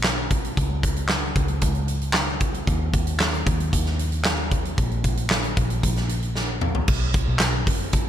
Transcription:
0.00 0.53 B1 loud
0.00 clap medium
0.04 snare medium
0.30 kick medium
0.30 closed hi-hat medium
0.44 closed hi-hat soft
0.57 1.32 C#2 medium
0.57 kick medium
0.57 closed hi-hat medium
0.83 kick medium
0.83 closed hi-hat medium
0.96 closed hi-hat soft
1.09 snare loud
1.09 clap medium
1.35 1.60 C#2 medium
1.35 kick medium
1.35 closed hi-hat medium
1.48 closed hi-hat soft
1.61 2.63 C#2 medium
1.61 kick medium
1.61 closed hi-hat medium
1.75 closed hi-hat soft
1.88 closed hi-hat medium
2.01 closed hi-hat soft
2.13 snare medium
2.13 clap medium
2.40 kick medium
2.40 closed hi-hat medium
2.54 closed hi-hat soft
2.67 3.42 D#2 loud
2.67 kick medium
2.67 closed hi-hat medium
2.93 kick medium
2.93 closed hi-hat medium
3.07 closed hi-hat soft
3.20 snare medium
3.20 clap medium
3.34 closed hi-hat soft
3.46 3.71 D#2 medium
3.46 kick medium
3.46 closed hi-hat medium
3.60 closed hi-hat soft
3.73 4.74 D#2 medium
3.73 kick medium
3.73 closed hi-hat medium
3.86 snare soft
3.99 closed hi-hat medium
4.12 closed hi-hat soft
4.25 snare loud
4.25 clap medium
4.51 kick medium
4.51 closed hi-hat medium
4.65 closed hi-hat soft
4.78 5.53 A#1 medium
4.78 kick medium
4.78 closed hi-hat medium
4.91 closed hi-hat soft
5.04 kick medium
5.04 closed hi-hat medium
5.17 closed hi-hat medium
5.30 snare loud
5.30 clap medium
5.44 closed hi-hat soft
5.57 5.81 A#1 medium
5.57 kick medium
5.57 closed hi-hat medium
5.70 closed hi-hat soft
5.83 6.84 A#1 medium
5.83 kick medium
5.83 closed hi-hat medium
5.96 snare soft
5.96 closed hi-hat soft
6.09 closed hi-hat medium
6.22 closed hi-hat soft
6.36 snare soft
6.61 mid tom medium
6.75 floor tom medium
6.88 7.25 B1 loud
6.88 kick loud
6.88 crash medium
7.14 kick medium
7.14 hi-hat pedal medium
7.14 open hi-hat medium
7.28 7.67 B1 medium
7.39 snare loud
7.39 clap medium
7.39 hi-hat pedal medium
7.39 open hi-hat medium
7.67 8.08 F#1 medium
7.67 kick medium
7.67 hi-hat pedal medium
7.67 open hi-hat medium
7.93 kick medium
7.93 hi-hat pedal medium
7.93 open hi-hat loud

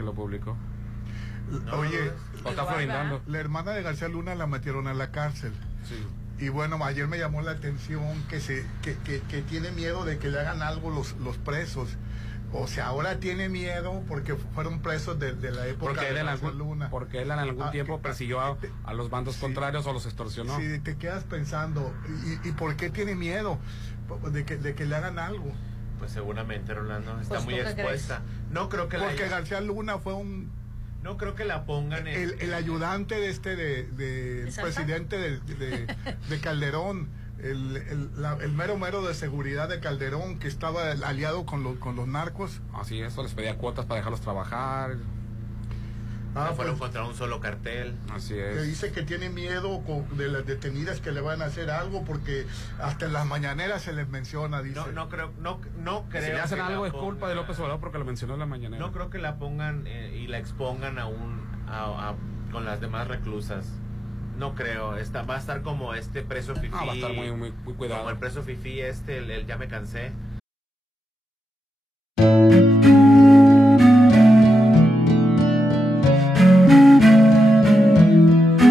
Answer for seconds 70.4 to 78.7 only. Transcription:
72.18 74.11 A2 medium
72.18 73.46 E4 soft
72.50 72.59 F#3 medium
72.50 73.14 C#4 soft
72.83 74.18 G#3 soft
72.83 73.80 C#4 medium
73.15 73.77 C#4 soft
73.46 74.10 E4 soft
73.78 74.13 B3 medium
73.78 74.17 C#4 soft
74.10 76.02 B2 medium
74.10 74.83 A3 medium
74.10 75.36 D4 medium
74.42 75.06 A3 soft
74.73 76.67 E3 soft
75.07 75.70 A3 soft
75.38 76.02 D4 medium
75.70 76.09 A3 soft
76.03 77.95 C#3 medium
76.03 77.30 C#4 medium
76.35 76.70 F#3 medium
76.35 76.98 A3 soft
76.67 77.95 E3 soft
76.67 77.02 C#4 medium
76.99 77.61 A3 soft
76.99 77.66 A3 medium
77.32 77.96 C#4 medium
77.63 78.28 G#3 medium
77.63 78.02 A3 soft
77.95 78.70 E3 medium
77.95 78.70 E4 soft
78.28 78.70 B3 soft
78.60 78.70 G#3 soft
78.60 78.70 B3 medium

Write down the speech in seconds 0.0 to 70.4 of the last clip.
que lo publicó. Oye, O está florindando. la hermana de García Luna la metieron a la cárcel. Sí. Y bueno, ayer me llamó la atención que se que, que, que tiene miedo de que le hagan algo los, los presos. O sea, ahora tiene miedo porque fueron presos de, de la época Porque él, de en algún, Luna. porque él en algún Ah, tiempo que- persiguió a, a los bandos contrarios o los extorsionó. Sí, te quedas pensando, ¿y, y por qué tiene miedo de que, de que le hagan algo? Pues seguramente, Rolando, está Pues, muy ¿tú qué expuesta. No creo que la Porque haya- García Luna fue un no creo que la pongan en el, el ayudante de este de, de- presidente de, de- de Calderón el, el, la- el mero mero de seguridad de Calderón que estaba aliado con los con los narcos Así eso, les pedía cuotas para dejarlos trabajar. Ah, no fueron pues, contra un solo cartel. Así que es. dice que tiene miedo de las detenidas que le van a hacer algo porque hasta en las mañaneras se les menciona dice No, no creo, no, no creo. si le hacen que algo la es culpa de pongan- López Obrador porque lo mencionó en la mañana. No creo que la pongan eh, y la expongan a un a- a- con las demás reclusas. No creo. Está, va a estar como este preso fifí. Ah, va a estar muy, muy, muy cuidado. Como el preso fifí este, el, el ya me cansé.